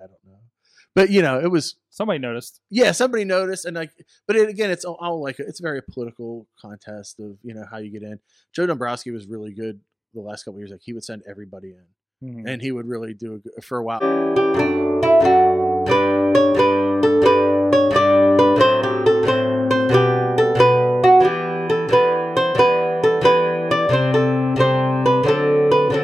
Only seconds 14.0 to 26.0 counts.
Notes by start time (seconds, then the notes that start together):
Already playing: E3 G3 C#4 G4
14.36 G4
14.54 F#2 A3
14.59 D4
15.03 E4
15.20 F#2 A3 D4
15.25 F#4
15.86 G2 G3 D4
15.91 B4
16.35 C#5
16.55 G2 G3 D4
16.59 B4
17.03 A4
17.22 G2 G3 D4 B4
17.73 C#5
17.91 G2 G3 D4
17.96 D5
18.39 B4
18.56 A2 F#3 C4
18.61 C5
18.83 G4
19.06 A4
19.23 A2 F#3 C4
19.28 C5
19.71 C5
19.89 B2 G3 B3
19.94 G4
20.38 A4
20.55 B2 G3 B3
20.60 B4
21.04 F#4
21.20 E3 G3 B3
21.25 G4
21.70 A4
21.89 E3 G3 B3
21.93 B4
22.37 C5
22.55 E3 G3 B3
22.59 B4
23.03 A4
23.21 E3 G3 B3 B4
23.71 D5
23.89 C3 G3 C4
23.93 C5
24.14 A4
24.56 C3 G3 C4
24.60 C5
25.06 B4
25.23 D3 F#3 C4
25.28 A4
25.71 B4
25.90 D3 F#3 C4 A4